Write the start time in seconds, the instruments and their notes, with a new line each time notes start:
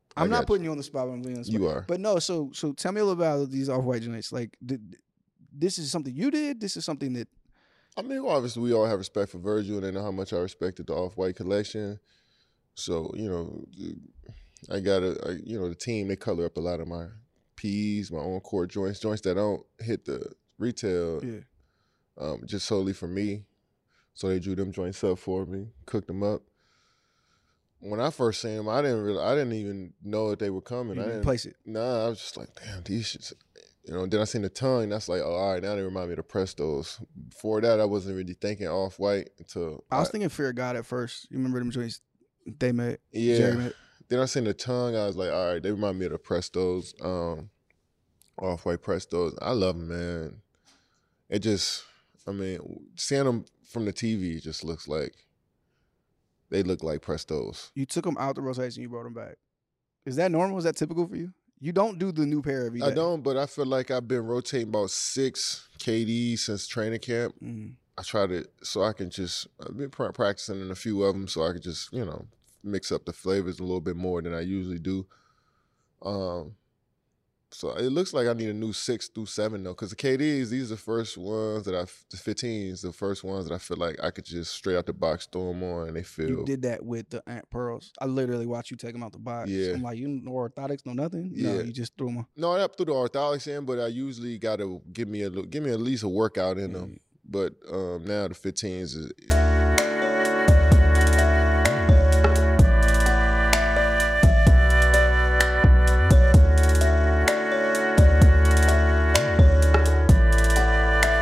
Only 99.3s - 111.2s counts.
Already playing: 808-style bass D2, woodwind section D3 A3 C#4 E4 F#4
99.31 kalimba E5, closed hi-hat
99.78 kalimba D5, finger snap, closed hi-hat
100.02 kalimba C#5
100.25 closed hi-hat
100.48 808-style bass D2, kalimba D5, kick, closed hi-hat
100.72 808-style bass D2, kick, closed hi-hat
100.95 closed hi-hat
101.01 closed hi-hat
101.07 closed hi-hat
101.13 closed hi-hat
101.18 kalimba E5, closed hi-hat
101.65 808-style bass D3, kalimba D5, finger snap, closed hi-hat
101.77 808-style bass D2
101.89 808-style bass D2, kalimba C#5, kick
102.12 closed hi-hat
102.24 cross-stick
102.36 closed hi-hat
102.59 808-style bass A1, woodwind section G4 B4 D5, kick, closed hi-hat
102.83 closed hi-hat
102.88 closed hi-hat
102.94 closed hi-hat
103.00 closed hi-hat
103.06 kalimba F#5, closed hi-hat
103.53 kalimba E5, finger snap, closed hi-hat
103.76 kalimba D5
104.00 closed hi-hat
104.23 808-style bass A1, kalimba E5, kick, closed hi-hat
104.47 808-style bass B1, woodwind section B3 F#4 A4 B4, kick, closed hi-hat
104.70 closed hi-hat
104.82 closed hi-hat
104.93 kalimba D5, closed hi-hat
105.40 finger snap, closed hi-hat
105.64 808-style bass B1, kick
105.87 closed hi-hat
105.99 808-style bass F#2
106.11 808-style bass B1, kalimba C#5, kick, closed hi-hat
106.34 808-style bass D2, woodwind section D3 A3 C#4 E4 F#4, kick, closed hi-hat
106.58 closed hi-hat
106.63 closed hi-hat
106.69 closed hi-hat
106.75 closed hi-hat
106.81 kalimba E5, closed hi-hat
107.28 kalimba D5, finger snap, closed hi-hat
107.52 kalimba C#5
107.75 closed hi-hat
107.97 808-style bass D2, kalimba D5, kick, closed hi-hat
108.22 808-style bass D2, kick, closed hi-hat
108.45 closed hi-hat
108.51 closed hi-hat
108.57 closed hi-hat
108.63 closed hi-hat
108.68 kalimba E5, closed hi-hat
109.14 808-style bass D3, kalimba D5, finger snap, closed hi-hat
109.27 808-style bass D2
109.39 808-style bass D2, kalimba C#5, kick
109.62 closed hi-hat
109.74 cross-stick
109.86 closed hi-hat
110.09 808-style bass A1, woodwind section A3 G4 B4 D5, kick, closed hi-hat
110.32 closed hi-hat
110.38 closed hi-hat
110.44 closed hi-hat
110.50 closed hi-hat
110.56 kalimba F#5, closed hi-hat
111.03 kalimba E5, finger snap, closed hi-hat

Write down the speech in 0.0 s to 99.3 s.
I'm not putting you on the spot. But I'm you on the spot. You are. But no, so so tell me a little about these off white joints. Like, did, this is something you did. This is something that I mean, obviously, we all have respect for Virgil, and they know how much I respected the Off White collection. So, you know, I got to, you know, the team they color up a lot of my P's, my own core joints, joints that don't hit the retail, yeah. um, just solely for me. So they drew them joints up for me, cooked them up. When I first seen them, I didn't really, I didn't even know that they were coming. You I didn't didn't place it. Nah, I was just like, damn, these shits. You know, then I seen the tongue. That's like, oh, all right, now they remind me of the Prestos. Before that, I wasn't really thinking off white until I was thinking Fear of God at first. You remember them joints they made? yeah. Made? Then I seen the tongue. I was like, all right, they remind me of the Prestos, um, off white Prestos. I love them, man. It just, I mean, seeing them from the TV just looks like they look like Prestos. You took them out the rotation. And you brought them back. Is that normal? Is that typical for you? You don't do the new pair every day. I don't, but I feel like I've been rotating about six KDs since training camp. Mm. I try to so I can just I've been practicing in a few of them so I can just you know mix up the flavors a little bit more than I usually do. Um, So it looks like I need a new six through seven though, because the KDs these are the first ones that I the 15s, the first ones that I feel like I could just straight out the box throw them on and they feel. You did that with the Aunt Pearls. I literally watched you take them out the box. Yeah. I'm like, you no orthotics, no nothing. No, Yeah. you just threw them on. No, I threw the orthotics in, but I usually got to give me a little- give me at least a workout in them. But um, now the 15s, is,